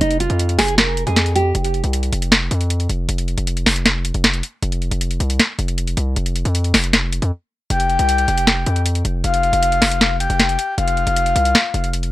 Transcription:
0.01 0.29 F1 loud
0.01 0.19 D#4 medium
0.01 closed hi-hat medium
0.11 closed hi-hat medium
0.20 0.56 F4 medium
0.20 closed hi-hat medium
0.30 0.58 F2 loud
0.30 closed hi-hat medium
0.39 closed hi-hat medium
0.49 closed hi-hat medium
0.59 1.05 F1 loud
0.59 0.76 G#4 medium
0.59 snare medium
0.59 open hi-hat medium
0.68 closed hi-hat medium
0.78 1.05 A#4 medium
0.78 snare loud
0.78 closed hi-hat medium
0.97 closed hi-hat medium
1.07 1.53 F2 loud
1.07 1.34 G#4 medium
1.07 closed hi-hat medium
1.16 snare loud
1.16 closed hi-hat medium
1.26 closed hi-hat medium
1.36 1.53 G4 medium
1.36 closed hi-hat medium
1.55 1.83 F1 loud
1.55 closed hi-hat medium
1.64 closed hi-hat medium
1.74 closed hi-hat soft
1.84 2.11 C2 loud
1.84 closed hi-hat medium
1.93 closed hi-hat medium
2.03 closed hi-hat medium
2.13 2.49 F1 loud
2.13 closed hi-hat medium
2.22 closed hi-hat medium
2.32 snare loud
2.32 closed hi-hat medium
2.51 2.88 F2 loud
2.51 closed hi-hat medium
2.61 closed hi-hat medium
2.70 closed hi-hat medium
2.80 closed hi-hat medium
2.89 3.08 F1 loud
2.89 closed hi-hat medium
3.09 3.36 F1 loud
3.09 closed hi-hat medium
3.18 closed hi-hat medium
3.28 closed hi-hat soft
3.38 3.65 F1 loud
3.38 closed hi-hat medium
3.47 closed hi-hat medium
3.57 closed hi-hat medium
3.66 4.13 F1 loud
3.66 snare medium
3.66 open hi-hat medium
3.76 closed hi-hat medium
3.86 snare loud
3.86 closed hi-hat medium
4.05 closed hi-hat medium
4.14 4.42 F1 loud
4.14 closed hi-hat medium
4.24 snare loud
4.24 closed hi-hat medium
4.34 closed hi-hat medium
4.43 closed hi-hat medium
4.63 4.90 F1 loud
4.63 closed hi-hat medium
4.72 closed hi-hat medium
4.82 closed hi-hat soft
4.91 5.19 F1 loud
4.91 closed hi-hat medium
5.01 closed hi-hat medium
5.11 closed hi-hat medium
5.20 5.39 C2 loud
5.20 closed hi-hat medium
5.30 closed hi-hat medium
5.40 snare loud
5.40 closed hi-hat medium
5.59 5.96 F1 loud
5.59 closed hi-hat medium
5.68 closed hi-hat medium
5.78 closed hi-hat medium
5.87 closed hi-hat medium
5.97 6.16 C2 loud
5.97 closed hi-hat medium
6.16 6.44 F1 loud
6.16 closed hi-hat medium
6.26 closed hi-hat medium
6.36 closed hi-hat medium
6.45 6.73 F2 loud
6.45 closed hi-hat medium
6.55 closed hi-hat medium
6.64 closed hi-hat medium
6.74 7.20 F1 loud
6.74 snare medium
6.74 open hi-hat medium
6.84 closed hi-hat medium
6.93 snare loud
6.93 closed hi-hat medium
7.13 closed hi-hat medium
7.22 7.31 F2 loud
7.22 closed hi-hat medium
7.70 7.98 F1 loud
7.70 8.82 G5 loud
7.70 closed hi-hat medium
7.80 closed hi-hat medium
7.90 closed hi-hat soft
7.99 8.27 C2 loud
7.99 closed hi-hat medium
8.09 closed hi-hat medium
8.18 closed hi-hat medium
8.28 8.65 F1 loud
8.28 closed hi-hat medium
8.38 closed hi-hat medium
8.47 snare loud
8.47 closed hi-hat medium
8.66 9.03 F2 loud
8.66 closed hi-hat medium
8.76 closed hi-hat medium
8.86 closed hi-hat medium
8.95 closed hi-hat medium
9.05 9.23 F1 loud
9.05 closed hi-hat medium
9.24 9.52 F1 loud
9.24 10.16 F5 loud
9.24 closed hi-hat medium
9.34 closed hi-hat medium
9.43 closed hi-hat soft
9.53 9.81 F1 loud
9.53 closed hi-hat medium
9.63 closed hi-hat medium
9.72 closed hi-hat medium
9.82 10.28 F1 loud
9.82 snare medium
9.82 open hi-hat medium
9.91 closed hi-hat medium
10.01 snare loud
10.01 closed hi-hat medium
10.20 10.74 G5 medium
10.20 closed hi-hat medium
10.30 10.58 F1 loud
10.30 closed hi-hat medium
10.40 snare loud
10.40 closed hi-hat medium
10.49 closed hi-hat medium
10.59 closed hi-hat medium
10.78 11.06 F1 loud
10.78 11.89 F5 loud
10.78 closed hi-hat medium
10.88 closed hi-hat medium
10.97 closed hi-hat soft
11.07 11.34 F1 loud
11.07 closed hi-hat medium
11.16 closed hi-hat medium
11.26 closed hi-hat medium
11.36 11.54 C2 loud
11.36 closed hi-hat medium
11.45 closed hi-hat medium
11.55 snare loud
11.55 closed hi-hat medium
11.74 12.11 F1 loud
11.74 closed hi-hat medium
11.84 closed hi-hat medium
11.93 closed hi-hat medium
12.03 closed hi-hat medium

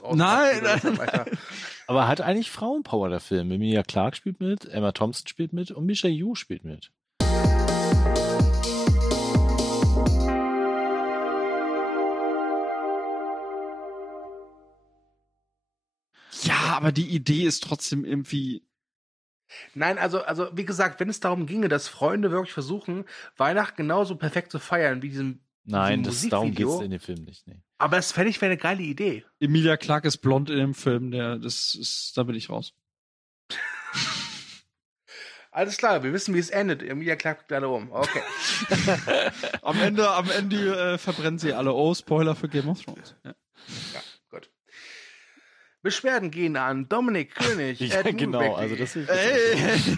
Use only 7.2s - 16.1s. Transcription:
7.20 8.38 F3 medium
7.20 7.42 F3 medium
7.20 7.42 A#3 medium
7.20 9.17 F4 medium
7.20 7.42 G4 medium
7.20 7.42 G#4 medium
7.20 10.03 A#4 medium
7.20 10.03 D#5 medium
7.20 7.42 D#5 medium
7.20 8.38 G5 medium
7.20 8.38 A#5 medium
7.20 kick medium
7.20 open hi-hat loud
7.20 tambourine loud
7.30 9.16 C5 medium
7.35 tambourine soft
7.44 7.60 F3 medium
7.44 7.60 G4 medium
7.44 7.60 G#4 medium
7.44 7.60 D#5 medium
7.44 kick loud
7.44 tambourine medium
7.59 tambourine soft
7.68 8.02 F3 medium
7.68 8.02 A#3 medium
7.68 8.02 G4 medium
7.68 8.02 G#4 medium
7.68 8.02 D#5 medium
7.68 open hi-hat loud
7.68 tambourine medium
7.82 tambourine soft
7.92 kick loud
7.92 tambourine soft
8.06 8.13 F3 medium
8.06 8.13 A#3 medium
8.06 8.13 G4 medium
8.06 8.13 G#4 medium
8.06 8.13 D#5 medium
8.16 8.38 A#2 medium
8.16 8.38 A#3 medium
8.16 8.38 G4 medium
8.16 8.38 G#4 medium
8.16 8.38 D#5 medium
8.16 open hi-hat loud
8.16 tambourine medium
8.29 tambourine soft
8.39 10.05 A#3 medium
8.39 10.06 A#4 medium
8.39 10.05 C6 medium
8.39 kick loud
8.39 tambourine soft
8.53 tambourine soft
8.63 open hi-hat loud
8.63 tambourine medium
8.77 10.06 C6 medium
8.77 tambourine soft
8.85 10.06 F5 medium
8.85 kick loud
8.85 tambourine medium
9.01 tambourine soft
9.11 9.32 A#2 medium
9.11 9.32 C4 medium
9.11 9.32 G#4 medium
9.11 9.32 A#4 medium
9.11 9.32 D#5 medium
9.11 open hi-hat loud
9.11 tambourine medium
9.25 10.06 D#6 medium
9.25 tambourine soft
9.35 9.50 A#2 medium
9.35 9.50 C4 medium
9.35 9.51 G#4 medium
9.35 9.50 A#4 medium
9.35 9.50 D#5 medium
9.35 kick loud
9.35 tambourine soft
9.49 tambourine soft
9.58 9.93 A#2 medium
9.58 9.93 C4 medium
9.58 9.93 G#4 medium
9.58 9.93 A#4 medium
9.58 9.93 D#5 medium
9.58 open hi-hat loud
9.58 tambourine medium
9.73 tambourine soft
9.82 kick loud
9.82 tambourine medium
9.96 10.04 A#2 medium
9.96 10.04 C4 medium
9.96 10.04 G#4 medium
9.96 10.04 A#4 medium
9.96 10.04 D#5 medium
10.06 14.20 C4 medium
10.06 14.20 D#4 medium
10.06 14.20 F4 medium
10.06 14.20 G4 medium
10.06 14.20 D#5 medium
10.06 14.20 F5 medium
10.06 14.20 C6 medium
10.06 kick loud
10.06 tambourine medium
10.14 14.28 A#4 medium
10.20 tambourine soft
10.46 14.60 F5 medium
10.52 14.66 G5 medium

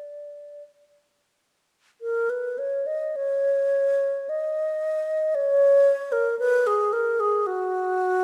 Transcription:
0.00 0.63 D5 medium
2.01 2.31 A#4 medium
2.30 2.60 B4 medium
2.58 2.88 C#5 medium
2.86 3.17 D#5 medium
3.16 4.31 C#5 loud
4.29 5.36 D#5 medium
5.35 6.14 C#5 loud
6.12 6.38 A#4 medium
6.39 6.68 B4 loud
6.67 6.94 G#4 medium
6.93 7.21 A#4 medium
7.20 7.48 G#4 medium
7.47 8.23 F#4 loud

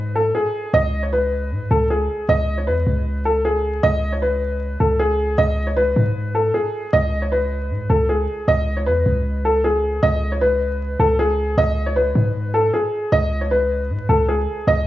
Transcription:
0.00 0.33 G#2 loud
0.00 0.12 B4 medium
0.15 0.31 A4 medium
0.35 0.71 G#4 medium
0.74 1.53 C#2 loud
0.74 1.01 D#5 loud
1.03 1.11 C#5 medium
1.13 1.67 B4 medium
1.51 1.70 G#2 loud
1.71 2.08 C#2 loud
1.71 1.86 A4 medium
1.90 2.26 G#4 medium
2.29 2.69 C#2 loud
2.29 2.56 D#5 loud
2.58 2.65 C#5 medium
2.67 2.86 E2 loud
2.67 3.22 B4 medium
2.87 3.79 C#2 loud
3.25 3.41 A4 medium
3.45 3.81 G#4 medium
3.83 4.76 C#2 loud
3.83 4.11 D#5 loud
4.13 4.20 C#5 medium
4.22 4.77 B4 medium
4.80 5.36 C#2 loud
4.80 4.96 A4 medium
4.99 5.36 G#4 medium
5.38 5.94 C#2 loud
5.38 5.65 D#5 loud
5.67 5.75 C#5 medium
5.77 6.31 B4 medium
5.96 6.52 G#2 loud
6.35 6.50 A4 medium
6.54 6.91 G#4 medium
6.93 7.72 C#2 loud
6.93 7.20 D#5 loud
7.22 7.30 C#5 medium
7.32 7.86 B4 medium
7.70 7.89 G#2 loud
7.90 8.27 C#2 loud
7.90 8.05 A4 medium
8.09 8.46 G#4 medium
8.48 8.88 C#2 loud
8.48 8.75 D#5 loud
8.77 8.85 C#5 medium
8.86 9.05 E2 loud
8.86 9.41 B4 medium
9.06 9.99 C#2 loud
9.45 9.60 A4 medium
9.64 10.00 G#4 medium
10.03 10.96 C#2 loud
10.03 10.30 D#5 loud
10.32 10.40 C#5 medium
10.41 10.96 B4 medium
10.99 11.55 C#2 loud
10.99 11.15 A4 medium
11.19 11.55 G#4 medium
11.57 12.13 C#2 loud
11.57 11.85 D#5 loud
11.86 11.94 C#5 medium
11.96 12.51 B4 medium
12.16 12.71 G#2 loud
12.54 12.70 A4 medium
12.74 13.10 G#4 medium
13.12 13.91 C#2 loud
13.12 13.40 D#5 loud
13.41 13.49 C#5 medium
13.51 14.06 B4 medium
13.90 14.08 G#2 loud
14.09 14.46 C#2 loud
14.09 14.25 A4 medium
14.29 14.65 G#4 medium
14.67 14.87 C#2 loud
14.67 14.87 D#5 loud

